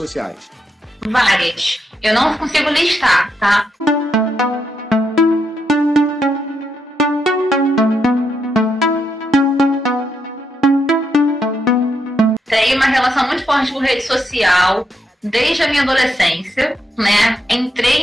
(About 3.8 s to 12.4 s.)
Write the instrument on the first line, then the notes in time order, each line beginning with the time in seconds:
synth arpeggio sound
3.87 D4
4.14 A3
4.39 B3
4.92 A3
5.18 E4
5.70 D4
5.96 D4
6.22 C#4
7.00 D4
7.26 F#4
7.52 C#4
7.78 A3
8.04 B3
8.56 A3
8.82 E4
9.34 C#4
9.60 C#4
9.85 B3
10.63 C#4
10.89 E4
11.15 D4
11.42 A3
11.67 B3
12.19 A3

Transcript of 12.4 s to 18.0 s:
Tenho uma relação muito forte com rede social desde a minha adolescência, né? Entrei